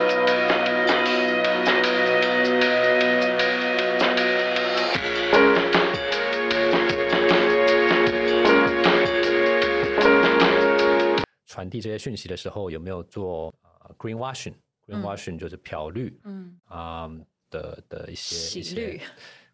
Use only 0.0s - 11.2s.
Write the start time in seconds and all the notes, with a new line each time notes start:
Already playing: B2 F#3 B3 D#4 F4 B4 D#5 F5
0.09 ride, maracas
0.27 ride, maracas
0.48 snare, maracas
0.66 ride
0.87 snare, triangle, maracas
1.06 open hi-hat, maracas
1.28 maracas
1.44 ride
1.66 snare, maracas
1.84 ride, maracas
2.06 maracas
2.22 ride, triangle
2.45 maracas
2.61 ride, maracas
2.84 maracas
3.01 ride
3.22 maracas
3.39 ride, reverse cymbal, maracas
3.61 maracas
3.79 ride
3.99 snare, maracas
4.17 ride, maracas
4.39 maracas
4.56 ride
4.77 ride, maracas
4.94 A#1 A#3 F4 G#4 C#5, kick, crash, ride, maracas
5.15 triangle, maracas
5.33 G#3 C#4 A#4, ride, maracas
5.55 snare, maracas
5.73 snare, ride, maracas
5.94 kick, triangle, maracas
6.12 ride, maracas
6.33 ride, maracas
6.51 G#1, ride, maracas
6.71 snare, maracas
6.89 A#1, kick, ride, maracas
7.09 snare, triangle, maracas
7.28 snare, open hi-hat, maracas
7.49 maracas
7.68 ride, maracas
7.88 snare, maracas
8.07 A#1, kick, ride, maracas
8.28 triangle, maracas
8.45 G#3 C#4, ride, maracas
8.49 A#4
8.66 kick, maracas
8.84 snare, ride, maracas
9.05 kick, triangle, maracas
9.23 F1, ride, maracas
9.46 maracas
9.62 C#2, ride, maracas
9.83 kick, maracas
9.98 G#3, ride
10.02 C#4 A#4, maracas
10.23 snare, maracas
10.40 snare, ride, maracas
10.61 maracas
10.79 ride, maracas
11.00 ride, maracas
11.17 B1 D#4 F#4 B4, kick, ride, maracas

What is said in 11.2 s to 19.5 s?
传递这些讯息的时候有没有做呃 green washing。Greenwashing 就是漂绿，嗯啊、um, 的的一些洗绿、